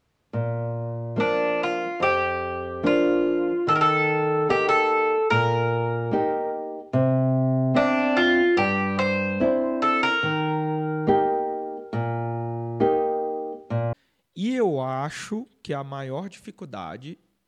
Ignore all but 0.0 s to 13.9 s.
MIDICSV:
0, 0, Header, 1, 3, 480
1, 0, Start_track
1, 0, Tempo, 839161
1, 185, Time_signature, 4, 2, 24, 8
1, 2101, Tempo, 818554
1, 5461, Tempo, 842697
1, 6901, Tempo, 879765
1, 7993, End_track
2, 0, Start_track
2, 0, Title_t, "Bouzouki"
2, 0, Program_c, 0, 25
2, 686, Note_on_c, 0, 62, 47
2, 926, Note_off_c, 0, 62, 0
2, 934, Note_on_c, 0, 65, 54
2, 1156, Note_off_c, 0, 65, 0
2, 1158, Note_on_c, 0, 67, 60
2, 1636, Note_off_c, 0, 67, 0
2, 1638, Note_on_c, 0, 65, 58
2, 2105, Note_off_c, 0, 65, 0
2, 2108, Note_on_c, 0, 69, 66
2, 2146, Note_off_c, 0, 69, 0
2, 2149, Note_on_c, 0, 70, 56
2, 2179, Note_off_c, 0, 70, 0
2, 2181, Note_on_c, 0, 69, 64
2, 2584, Note_off_c, 0, 69, 0
2, 2587, Note_on_c, 0, 67, 69
2, 2693, Note_off_c, 0, 67, 0
2, 2695, Note_on_c, 0, 69, 72
2, 3054, Note_off_c, 0, 69, 0
2, 3057, Note_on_c, 0, 70, 69
2, 3758, Note_off_c, 0, 70, 0
2, 4500, Note_on_c, 0, 62, 67
2, 4736, Note_on_c, 0, 65, 67
2, 4744, Note_off_c, 0, 62, 0
2, 4960, Note_off_c, 0, 65, 0
2, 4974, Note_on_c, 0, 67, 74
2, 5214, Note_off_c, 0, 67, 0
2, 5217, Note_on_c, 0, 72, 76
2, 5697, Note_off_c, 0, 72, 0
2, 5699, Note_on_c, 0, 69, 73
2, 5816, Note_off_c, 0, 69, 0
2, 5818, Note_on_c, 0, 70, 70
2, 7363, Note_off_c, 0, 70, 0
2, 7993, End_track
3, 0, Start_track
3, 0, Title_t, "Nylon-string guitar"
3, 0, Program_c, 1, 24
3, 191, Note_on_c, 1, 46, 44
3, 659, Note_off_c, 1, 46, 0
3, 664, Note_on_c, 1, 53, 33
3, 671, Note_on_c, 1, 58, 30
3, 675, Note_on_c, 1, 62, 35
3, 1050, Note_off_c, 1, 53, 0
3, 1054, Note_off_c, 1, 58, 0
3, 1056, Note_off_c, 1, 62, 0
3, 1144, Note_on_c, 1, 41, 44
3, 1609, Note_off_c, 1, 41, 0
3, 1621, Note_on_c, 1, 53, 34
3, 1623, Note_on_c, 1, 58, 32
3, 1624, Note_on_c, 1, 62, 40
3, 2003, Note_off_c, 1, 53, 0
3, 2004, Note_off_c, 1, 58, 0
3, 2005, Note_off_c, 1, 62, 0
3, 2100, Note_on_c, 1, 51, 47
3, 2567, Note_off_c, 1, 51, 0
3, 2579, Note_on_c, 1, 58, 37
3, 2582, Note_on_c, 1, 63, 32
3, 2583, Note_on_c, 1, 67, 40
3, 2963, Note_off_c, 1, 58, 0
3, 2963, Note_off_c, 1, 63, 0
3, 2965, Note_off_c, 1, 67, 0
3, 3061, Note_on_c, 1, 46, 51
3, 3528, Note_off_c, 1, 46, 0
3, 3532, Note_on_c, 1, 58, 39
3, 3539, Note_on_c, 1, 63, 36
3, 3543, Note_on_c, 1, 67, 44
3, 3921, Note_off_c, 1, 58, 0
3, 3925, Note_off_c, 1, 63, 0
3, 3928, Note_off_c, 1, 67, 0
3, 4013, Note_on_c, 1, 48, 54
3, 4479, Note_off_c, 1, 48, 0
3, 4488, Note_on_c, 1, 60, 40
3, 4493, Note_on_c, 1, 62, 38
3, 4496, Note_on_c, 1, 76, 41
3, 4876, Note_off_c, 1, 60, 0
3, 4877, Note_off_c, 1, 62, 0
3, 4880, Note_off_c, 1, 76, 0
3, 4971, Note_on_c, 1, 43, 57
3, 5446, Note_off_c, 1, 43, 0
3, 5459, Note_on_c, 1, 60, 38
3, 5461, Note_on_c, 1, 62, 36
3, 5466, Note_on_c, 1, 64, 44
3, 5843, Note_off_c, 1, 60, 0
3, 5844, Note_off_c, 1, 62, 0
3, 5847, Note_off_c, 1, 64, 0
3, 5932, Note_on_c, 1, 51, 55
3, 6400, Note_off_c, 1, 51, 0
3, 6410, Note_on_c, 1, 58, 40
3, 6413, Note_on_c, 1, 63, 37
3, 6418, Note_on_c, 1, 67, 44
3, 6801, Note_off_c, 1, 58, 0
3, 6803, Note_off_c, 1, 63, 0
3, 6806, Note_off_c, 1, 67, 0
3, 6899, Note_on_c, 1, 46, 57
3, 7370, Note_off_c, 1, 46, 0
3, 7375, Note_on_c, 1, 58, 41
3, 7378, Note_on_c, 1, 63, 37
3, 7380, Note_on_c, 1, 67, 47
3, 7764, Note_off_c, 1, 58, 0
3, 7765, Note_off_c, 1, 63, 0
3, 7765, Note_off_c, 1, 67, 0
3, 7868, Note_on_c, 1, 46, 54
3, 7993, Note_off_c, 1, 46, 0
3, 7993, End_track
0, 0, End_of_file